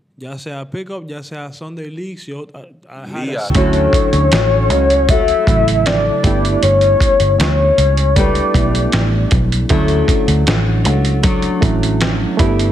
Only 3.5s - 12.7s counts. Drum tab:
HH |xxxxx-xxxxxxx-xx|xxxxx-xxxxxxx-xx|xxxxx-xxxxxxx-xx|
SD |----o-------o---|----o-------o---|----o-------o---|
BD |o-o-----o-o---o-|--o-----o-o---o-|o-o-----o-o---o-|